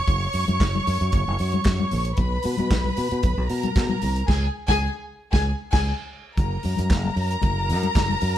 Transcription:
Already playing: violin section C#5 C#6
0.08 fingered electric bass F#1, kick, closed hi-hat, muted conga, low conga
0.33 fingered electric bass F#2, open hi-hat, muted conga
0.48 fingered electric bass F#2, closed hi-hat, high conga
0.60 fingered electric bass F#1, kick, snare, clap, closed hi-hat, muted conga
0.75 high conga
0.87 fingered electric bass F#2, open hi-hat, muted conga
1.01 fingered electric bass F#2, closed hi-hat
1.12 fingered electric bass F#1, kick, closed hi-hat, low conga
1.28 fingered electric bass F#1
1.39 fingered electric bass F#2, open hi-hat, muted conga
1.52 closed hi-hat, high conga
1.64 fingered electric bass F#2, kick, snare, clap, closed hi-hat
1.79 high conga
1.91 fingered electric bass A#1, open hi-hat, muted conga, low conga
2.05 closed hi-hat
2.17 fingered electric bass B1, violin section B4 B5, kick, closed hi-hat, low conga
2.42 fingered electric bass B2, open hi-hat, muted conga
2.57 fingered electric bass B2, closed hi-hat, high conga
2.71 fingered electric bass B1, kick, snare, clap, closed hi-hat, muted conga
2.84 high conga
2.96 fingered electric bass B2, open hi-hat, muted conga
3.11 fingered electric bass B2, closed hi-hat
3.23 fingered electric bass B1, kick, closed hi-hat, low conga
3.38 fingered electric bass B1
3.48 fingered electric bass B2, violin section A#4 A#5, open hi-hat, muted conga
3.63 closed hi-hat, high conga
3.75 fingered electric bass B2, kick, snare, clap, closed hi-hat, muted conga
3.89 high conga
4.02 fingered electric bass C2, open hi-hat, low conga
4.16 closed hi-hat
4.27 fingered electric bass C#2, violin section G#4 G#5, kick, snare, crash
4.68 fingered electric bass C#2, violin section G#4 G#5, kick, snare
5.32 fingered electric bass C#2, violin section G#4 G#5, kick, snare
5.72 fingered electric bass C#2, violin section G#4 G#5, kick, snare, crash
6.37 fingered electric bass F#1, violin section A#4 A#5, kick, closed hi-hat, low conga
6.63 fingered electric bass F#2, open hi-hat, muted conga
6.77 fingered electric bass F#2, closed hi-hat, high conga
6.90 fingered electric bass F#1, kick, snare, clap, closed hi-hat
7.04 high conga
7.16 fingered electric bass F#2, open hi-hat
7.31 closed hi-hat
7.42 fingered electric bass F#1, kick, closed hi-hat, high conga, low conga
7.69 fingered electric bass F#2, open hi-hat
7.83 closed hi-hat, high conga
7.95 fingered electric bass F#1, kick, snare, clap, closed hi-hat
8.09 high conga
8.21 fingered electric bass F#2, open hi-hat, muted conga

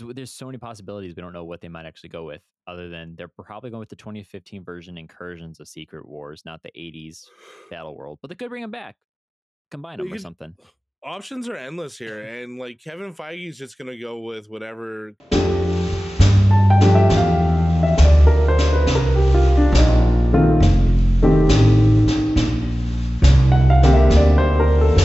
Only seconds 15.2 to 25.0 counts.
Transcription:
Already playing: grand piano C4 D4 F4
15.31 upright bass F2, grand piano F3 A3 D4 G4, brush sweep, snare
15.92 muted upright bass stroke
16.19 upright bass G2, snare, hi-hat pedal
16.51 grand piano A5
16.70 grand piano G5
16.81 grand piano F3 A3 D4 G4, snare
16.95 grand piano E5
17.10 upright bass E2, brush sweep, snare
17.17 grand piano F5
17.83 grand piano E5
17.98 upright bass D2, snare, hi-hat pedal
18.05 grand piano D5
18.27 grand piano A#4
18.48 grand piano C5
18.58 snare
18.73 grand piano B4
18.86 upright bass C2, brush sweep, snare
18.95 grand piano A#4
19.15 grand piano G4
19.34 grand piano F4
19.57 grand piano D4
19.72 upright bass A#1, snare, hi-hat pedal
19.78 grand piano D#4
20.33 grand piano D#3 A3 C4 F4
20.60 upright bass F1, brush sweep, snare
21.22 grand piano D#3 A3 C4 G4
21.49 upright bass A1, snare, hi-hat pedal
22.08 muted upright bass stroke, snare
22.36 upright bass A#1, brush sweep, snare
23.22 upright bass C2, snare, hi-hat pedal
23.52 grand piano F#5
23.70 grand piano F5
23.83 grand piano D3 A#3 C4 G4, snare
23.93 grand piano E5
24.10 upright bass D2, brush sweep, snare
24.17 grand piano D5
24.38 grand piano C5
24.60 grand piano A#4
24.81 grand piano A4
24.96 upright bass F2, snare, hi-hat pedal

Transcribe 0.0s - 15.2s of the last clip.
there's so many possibilities. We don't know what they might actually go with, other than they're probably going with the 2015 version incursions of Secret Wars, not the 80s Battle World. But they could bring them back, combine them you or could- something. Options are endless here, and like Kevin Feige's just gonna go with whatever